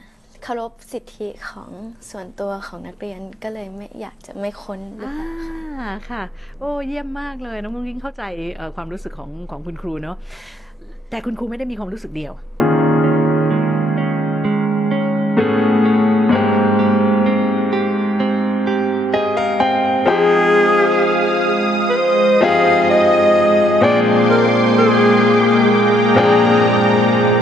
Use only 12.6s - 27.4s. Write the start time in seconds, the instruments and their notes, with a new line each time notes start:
Already playing: grand piano D#3 A#3 C#4, clean electric guitar D#3
12.60 grand piano F4 G#4
13.04 clean electric guitar C#4
13.50 clean electric guitar G#3
13.98 clean electric guitar C#4
14.44 clean electric guitar G#3
14.91 clean electric guitar C#4
15.37 grand piano A2 A3 B3 C#4 G#4, clean electric guitar A3
15.85 clean electric guitar C#4
16.29 grand piano G#2 G#3 A#3, clean electric guitar G#3
16.34 grand piano C4 G4
16.79 clean electric guitar G4
17.26 clean electric guitar C4
17.73 clean electric guitar G4
18.20 clean electric guitar C4
18.67 clean electric guitar G4
19.14 clean electric guitar G#4, grand piano D#5
19.37 clean electric guitar A#4, grand piano F5
19.60 clean electric guitar C4, grand piano G5
20.06 grand piano F3 C4 D#4 G#4 G5, analog synth pad G#3 F5 D#6, alto saxophone G#4
21.90 alto saxophone B4
21.95 alto saxophone C5, analog synth pad D#5
22.41 grand piano F3 C4 D#4 G4 G#4, alto saxophone F5
22.90 alto saxophone D#5
23.81 grand piano A#2 F3 C4 D4 G#4 G5, analog synth pad A#3 G5 C6 D6, alto saxophone D5
24.31 alto saxophone A#4
24.78 alto saxophone G#4
25.70 alto saxophone G#4, analog synth pad A#5
26.15 grand piano A#2 F3 C4 D4 G#4 G5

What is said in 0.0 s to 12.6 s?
เคารพสิทธิของส่วนตัวของนักเรียนก็เลยไม่อยากจะไม่ค้นหรือเปล่าค่ะค่ะโอ้เยี่ยมมากเลยน้องลุงยิ่งเข้าใจเอ่อความรู้สึกของของคุณครูเนาะแต่คุณครูไม่ได้มีความรู้สึกเดียว